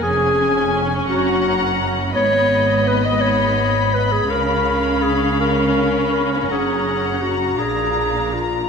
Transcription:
<<
  \new Staff \with { instrumentName = "Violin section" } { \time 6/8 \key des \mixolydian \tempo 4. = 56 aes''4. bes''4. | ces'''2.~ | ces'''2. | bes''2. | }
  \new Staff \with { instrumentName = "Violin section" } { \time 6/8 \key des \mixolydian aes''4. ges''4. | ees''2. | f''2. | ges''4. f''4. | }
  \new Staff \with { instrumentName = "Clarinet" } { \time 6/8 \key des \mixolydian aes'4 r8 ges'4 r8 | des''4 ces''16 ees''16 des''4 ces''16 aes'16 | bes'4 aes'8 bes'4 bes'8 | aes'4 ges'8 aes'4 f'8 | }
  \new Staff \with { instrumentName = "Viola section" } { \time 6/8 \key des \mixolydian des'2. | ces'2. | des'2.~ | des'4. d'4. | }
  \new Staff \with { instrumentName = "Cello section" } { \clef bass \time 6/8 \key des \mixolydian f,4. ges,4. | aes,2. | des2. | ges,4. bes,4. | }
  \new Staff \with { instrumentName = "Double bass section" } { \clef bass \time 6/8 \key des \mixolydian f,,4. ges,,4. | aes,,2. | des,2. | ges,,4. bes,,4. | }
>>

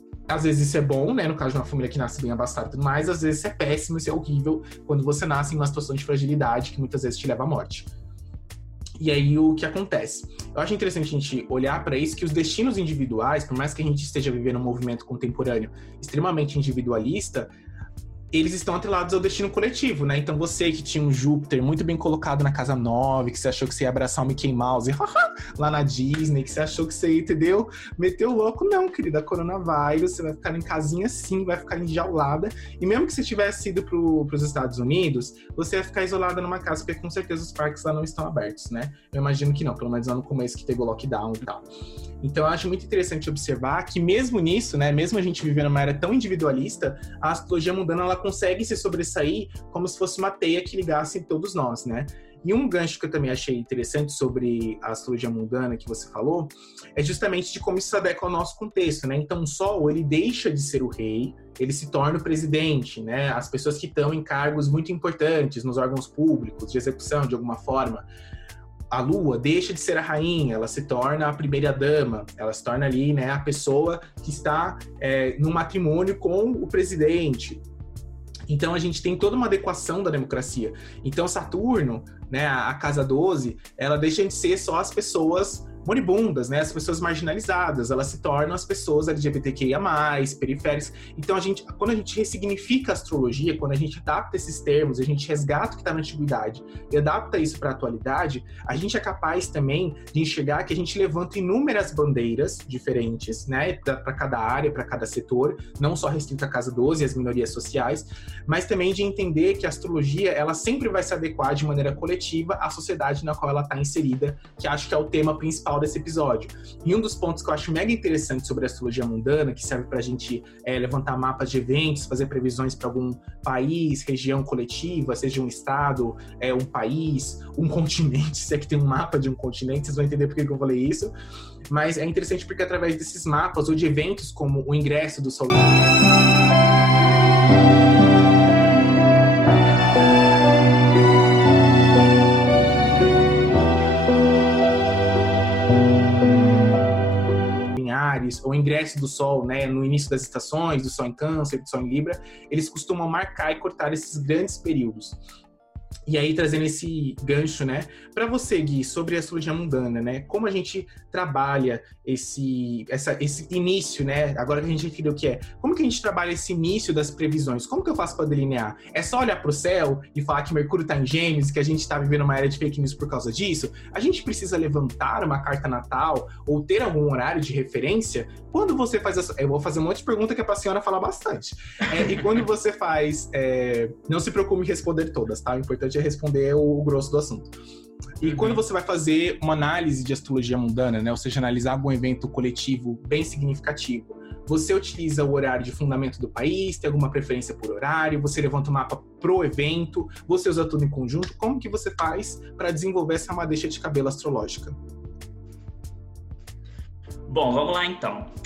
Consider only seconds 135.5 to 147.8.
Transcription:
<<
  \new Staff \with { instrumentName = "Violin section" } { \time 4/4 \key e \minor \tempo 4 = 60 e'''4 c'''4 g''4. r8 | a''4. b''8 a''4 fis''4 | e''2. r4 | }
  \new Staff \with { instrumentName = "Violin section" } { \time 4/4 \key e \minor << { g''2 e''8 e''4. | d''4 d''8 fis''8 e''8 d''8 d''8 b'8 | b'1 | } \\ { e'8 d'8 e'8 fis'8 g'4 e'8 e'8 | fis'8 e'8 d'4 fis'4 fis'4 | g'1 | } >> }
  \new Staff \with { instrumentName = "Felt piano" } { \time 4/4 \key e \minor c,8 g8 e''8 e'8 g,8 g8 e''8 e'8 | b,,8 b8 d''8 fis'8 fis,8 b8 d''8 fis'8 | e,8 b8 e''8 g'8 b,8 b8 e''8 g'8 | }
  \new Staff \with { instrumentName = "Cello section" } { \clef bass \time 4/4 \key e \minor c1 | b,2. d,4 | e,4 g,4. a,8 g,4 | }
>>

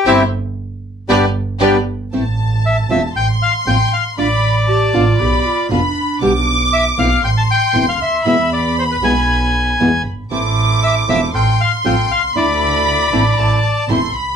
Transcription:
<<
  \new Staff \with { instrumentName = "Violin section" } { \time 4/4 \key g \mixolydian \tempo 4 = 117 <g' c'' e''>8 r4. <g' b' d''>8 r8 <g' b' d''>8 r8 | \key a \minor a''2 c'''2 | b''4 a''4 b''4 b''4 | d'''2 c'''2 |
b''2.~ b''8 r8 | d'''2 c'''2 | b''2 a''4 c'''8 b''8 | }
  \new Staff \with { instrumentName = "Bandoneon" } { \time 4/4 \key g \mixolydian <c' e' g'>8 r4. <b d' g'>8 r8 <b d' g'>8 r8 | \key a \minor r4 e''8 e''8 g''8 f''8 g''8 f''8 | d''2. r4 | r4 e''8 f''8 g''16 a''16 g''8. f''16 e''8 |
e''8 d''8 c''16 b'16 gis''2 r8 | r4 e''8 e''8 g''8 f''8 g''8 f''8 | d''2. r4 | }
  \new Staff \with { instrumentName = "Clarinet" } { \time 4/4 \key g \mixolydian e'8 r4. g'8 r8 g'8 r8 | \key a \minor r1 | r4 g'8 f'8 g'8 f'8 d'4~ | d'8. r2. r16 |
r1 | r1 | r1 | }
  \new Staff \with { instrumentName = "Bandoneon" } { \time 4/4 \key g \mixolydian <c' e'>8 r4. <b d' g'>8 r8 d'8 r8 | \key a \minor r1 | r1 | r1 |
r1 | <c' e' a'>4. <c' e' a'>8 <c' f' a'>8 r8 <c' f' a'>8 r8 | <d' e' a'>4. <d' e' a'>8 <c' e' a'>8 r8 <c' e' a'>8 r8 | }
  \new Staff \with { instrumentName = "Nylon-string guitar" } { \time 4/4 \key g \mixolydian <e g c'>8 r4. <g b d'>8 r8 <g b d'>8 r8 | \key a \minor <e a c' e'>8 r4 <f a c' f'>8 r4 <f a c' f'>8 r8 | <d a d' f'>8 r4 <b, d b d' f'>8 r4 <b, d b d' f'>8 r8 | <b, d g b g'>8 r4 <e a c' e'>8 r4 <e a c' e'>8 r8 |
<b, e gis b e'>8 r4 <b, e gis b e'>8 r4 <b, e gis b e'>8 r8 | <e a c' e'>8 r4 <f a c' f'>8 r4 <f a c' f'>8 r8 | <d a d' e'>8 r4 <e a c' e'>8 r4 <e a c' e'>8 r8 | }
  \new Staff \with { instrumentName = "Double bass" } { \clef bass \time 4/4 \key g \mixolydian g,,8 r4. g,,8 r8 g,,8 r8 | \key a \minor a,,4. e,,8 a,,8 r8 a,,8 r8 | a,,4. a,,8 b,,8 r8 f,,8 r8 | b,,4. b,,8 a,,8 r8 e,,8 d,8 |
e,4. b,,4. e,8 g,,8 | a,,4. e,,8 a,,8 r8 a,,8 c,8 | d,4. a,,8 a,,8 r8 e,,8 c,8 | }
>>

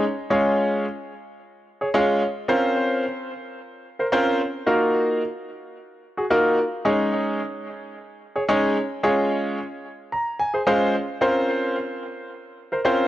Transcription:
\new Staff \with { instrumentName = "Grand piano" } { \time 4/4 \key des \major \tempo 4 = 110 << { r1 | r1 | r1 | r1 |
r2 r8 bes''8 aes''8 f''8 | r1 | } \\ { r8 <aes des' f' aes' des''>4 r4. r16 <aes' des''>16 <aes des' f' aes' des''>8 | r8 <c' des' f' bes' c''>4 r4. r16 <bes' c''>16 <c' des' f' bes' c''>8 | r8 <bes ees' f' ges' bes'>4 r4. r16 <ges' aes'>16 <bes ees' f' ges' bes'>8 | r8 <aes des' ees' aes' des''>4 r4. r16 <aes' des''>16 <aes des' ees' aes' des''>8 |
r8 <aes des' f' aes' des''>4 r4. r16 <aes' c''>16 <aes des' f' aes' c''>8 | r8 <c' des' f' bes' c''>4 r4. r16 <bes' c''>16 <c' des' f' bes' c''>8 | } >> }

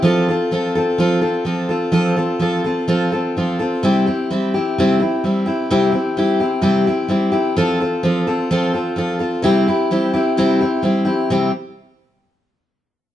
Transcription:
\new Staff \with { instrumentName = "Steel-string acoustic guitar" } { \time 4/4 \key c \major \tempo 4 = 128 <f c' f' a'>8 <c' f' a'>8 <f c' f' a'>8 <c' f' a'>8 <f c' f' a'>8 <c' f' a'>8 <f c' f' a'>8 <c' f' a'>8 | <f c' f' a'>8 <c' f' a'>8 <f c' f' a'>8 <c' f' a'>8 <f c' f' a'>8 <c' f' a'>8 <f c' f' a'>8 <c' f' a'>8 | <c g c' e' g'>8 <c' e' g'>8 <g c' e' g'>8 <c' e' g'>8 <c g c' e' g'>8 <c' e' g'>8 <g c' e' g'>8 <c' e' g'>8 | <c g c' e' g'>8 <c' e' g'>8 <g c' e' g'>8 <c' e' g'>8 <c g c' e' g'>8 <c' e' g'>8 <g c' e' g'>8 <c' e' g'>8 |
<f c' f' a'>8 <c' f' a'>8 <f c' f' a'>8 <c' f' a'>8 <f c' f' a'>8 <c' f' a'>8 <f c' f' a'>8 <c' f' a'>8 | <c g c' e' g'>8 <c' e' g'>8 <g c' e' g'>8 <c' e' g'>8 <c g c' e' g'>8 <c' e' g'>8 <g c' e' g'>8 <c' e' g'>8 | <c g c' e' g'>8 r2. r8 | }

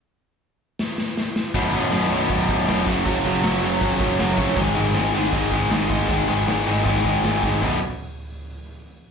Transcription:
<<
  \new Staff \with { instrumentName = "Overdriven electric guitar" } { \clef bass \time 4/4 \key b \major \tempo 4 = 158 r1 | <b,, fis, b,>8 <b,, fis, b,>8 <b,, fis, b,>8 <b,, fis, b,>8 <b,, fis, b,>8 <b,, fis, b,>8 <b,, fis, b,>8 <fis, cis fis>8 | <fis, cis fis>8 <fis, cis fis>8 <fis, cis fis>8 <fis, cis fis>8 <fis, cis fis>8 <fis, cis fis>8 <fis, cis fis>8 <fis, cis fis>8 | <gis, dis gis>8 <gis, dis gis>8 <gis, dis gis>8 <gis, dis gis>8 <gis, dis gis>8 <gis, dis gis>8 <gis, dis gis>8 <gis, dis gis>8 |
<gis, dis gis>8 <gis, dis gis>8 <gis, dis gis>8 <gis, dis gis>8 <gis, dis gis>8 <gis, dis gis>8 <gis, dis gis>8 <gis, dis gis>8 | <b,, fis, b,>8 r2. r8 | }
  \new Staff \with { instrumentName = "Overdriven electric guitar" } { \clef bass \time 4/4 \key b \major r1 | <b,, fis, b,>8 <b,, fis, b,>8 <b,, fis, b,>8 <b,, fis, b,>8 <b,, fis, b,>8 <b,, fis, b,>8 <b,, fis, b,>8 <fis, cis fis>8 | <fis, cis fis>8 <fis, cis fis>8 <fis, cis fis>8 <fis, cis fis>8 <fis, cis fis>8 <fis, cis fis>8 <fis, cis fis>8 <fis, cis fis>8 | <gis, dis gis>8 <gis, dis gis>8 <gis, dis gis>8 <gis, dis gis>8 <gis, dis gis>8 <gis, dis gis>8 <gis, dis gis>8 <gis, dis gis>8 |
<gis, dis gis>8 <gis, dis gis>8 <gis, dis gis>8 <gis, dis gis>8 <gis, dis gis>8 <gis, dis gis>8 <gis, dis gis>8 <gis, dis gis>8 | <b,, fis, b,>8 r2. r8 | }
  \new Staff \with { instrumentName = "Picked electric bass" } { \clef bass \time 4/4 \key b \major r1 | b,,,8 b,,,8 b,,,8 b,,,8 b,,,8 b,,,8 e,,8 fis,,8 | fis,,8 fis,,8 fis,,8 fis,,8 fis,,8 fis,,8 fis,,8 ais,,8 | gis,,8 gis,,8 gis,,8 gis,,8 gis,,8 gis,,8 gis,,8 gis,,8 |
gis,,8 gis,,8 gis,,8 gis,,8 gis,,8 gis,,8 gis,,8 gis,,8 | b,,,8 r2. r8 | }
  \new DrumStaff \with { instrumentName = "Drums" } \drummode { \time 4/4 r4 r4 sn8 sn8 sn8 sn8 | <hho bd>4 <hho sn>4 <hho bd>8 bd8 <hho sn>8 bd8 | <hho bd>4 <hho sn>4 <hho bd>8 bd8 <hho sn>8 bd8 | <hho bd>4 <hho sn>4 <hho bd>8 bd8 <hho sn>8 bd8 |
<hho bd>4 <hho sn>4 <hho bd>8 bd8 <hho sn>8 bd8 | <hho bd tomfh>4 r4 r4 r4 | }
>>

